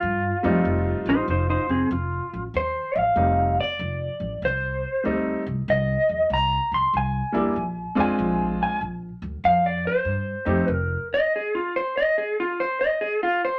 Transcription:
Already playing: clean electric guitar F4
0.02 upright bass G2
0.43 upright bass F2, upright piano G3 A3 C4 D#4
0.65 upright bass F1
1.05 upright bass A1, electric slide guitar D#4
1.10 electric slide guitar C5
1.28 upright bass F1, electric slide guitar D#4 C5
1.50 electric slide guitar D#4 C5
1.69 upright bass F1, electric slide guitar C4 G#4
1.91 upright bass F1, electric slide guitar F4
2.33 upright bass A1
2.54 upright bass D#2, clean electric guitar C5
2.95 upright bass A1, clean electric guitar F5
3.16 upright bass F1, upright piano G3 A3 C4 D#4
3.60 clean electric guitar D5
3.79 upright bass F1
4.20 upright bass A1
4.42 upright bass C2, clean electric guitar C5
5.04 upright bass D2, upright piano G3 A3 C4 D#4
5.46 upright bass C2
5.68 upright bass C2, clean electric guitar D#5
6.09 upright bass E2
6.30 upright bass C2, clean electric guitar A#5
6.72 upright bass C2, clean electric guitar C6
6.93 upright bass C2, clean electric guitar G#5
7.32 upright bass E2, upright piano G3 A#3 D4 E4
7.56 upright bass A#1
7.95 upright bass E2, upright piano G#3 C4 D4 F4
8.00 clean electric guitar G#5
8.19 upright bass A#1
8.63 clean electric guitar G#5
8.81 upright bass A#1
9.22 upright bass D2
9.44 upright bass F2, clean electric guitar F5
9.66 clean electric guitar D5
9.87 clean electric guitar C5
10.05 upright bass G2
10.45 upright bass F2, upright piano A3 C4 D#4 G4
10.68 upright bass F1
10.72 clean electric guitar A#4
11.14 clean electric guitar D#5
11.36 clean electric guitar G#4
11.55 clean electric guitar F4
11.76 clean electric guitar C5
11.97 clean electric guitar D#5
12.18 clean electric guitar G#4
12.40 clean electric guitar F4
12.60 clean electric guitar C5
12.81 clean electric guitar D#5
13.01 clean electric guitar G#4
13.23 clean electric guitar F4
13.45 clean electric guitar C5

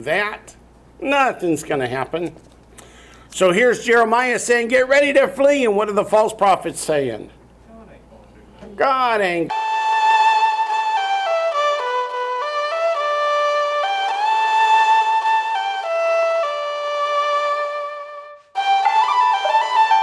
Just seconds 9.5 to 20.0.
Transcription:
9.50 erhu A5
10.69 erhu A5
10.97 erhu G5
11.26 erhu E5
11.54 erhu D5
11.82 erhu B4
12.14 erhu B4
12.42 erhu D5
12.71 erhu E5
12.97 erhu D5
13.83 erhu G5
14.11 erhu A5
15.25 erhu A5
15.55 erhu G5
15.86 erhu E5
16.43 erhu D5
18.55 dizi G5, erhu G5
18.85 dizi A5, erhu A5, high woodblock
19.01 dizi B5, erhu B5
19.08 dizi B5, erhu D6
19.12 erhu B5
19.20 erhu A5
19.33 dizi G5, erhu G5
19.45 dizi A5, low woodblock
19.49 erhu A5
19.61 erhu B5, dizi B5
19.75 dizi A5, erhu A5
19.91 erhu G5

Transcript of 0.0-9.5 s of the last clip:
that. Nothing's going to happen. So here's Jeremiah saying, Get ready to flee. And what are the false prophets saying? God ain't